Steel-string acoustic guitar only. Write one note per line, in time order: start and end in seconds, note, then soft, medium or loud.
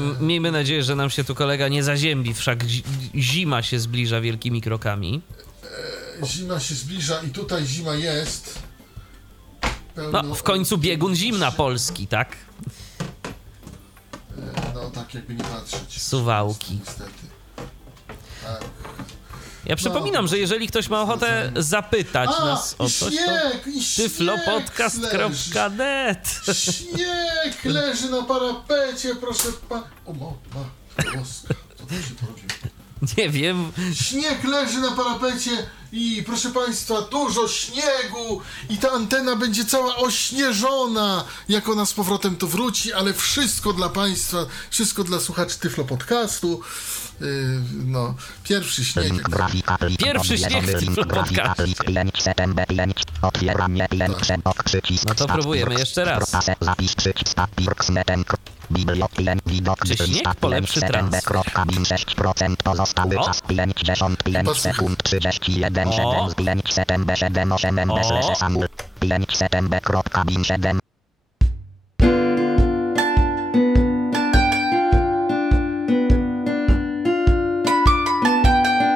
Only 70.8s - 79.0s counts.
72.01 72.54 G2 medium
72.01 72.58 D3 medium
72.01 73.53 B3 medium
72.01 72.95 D4 medium
72.01 72.37 F4 medium
72.37 74.38 F4 medium
72.59 73.13 D3 medium
72.95 74.12 D4 medium
73.17 73.71 D2 medium
73.54 74.75 B3 medium
73.76 74.30 D3 medium
74.12 75.29 D4 medium
74.35 74.88 G2 medium
74.72 76.72 F4 medium
74.93 75.47 D3 medium
75.29 76.46 D4 medium
75.53 76.06 D2 medium
75.88 77.08 B3 medium
76.11 76.64 D3 medium
76.46 77.64 D4 medium
76.69 77.23 G2 medium
77.05 78.96 F4 medium
77.27 77.81 D3 medium
77.64 78.79 D4 medium
77.86 78.40 D2 medium
78.22 78.96 B3 medium
78.44 78.96 D3 medium
78.80 78.96 D4 medium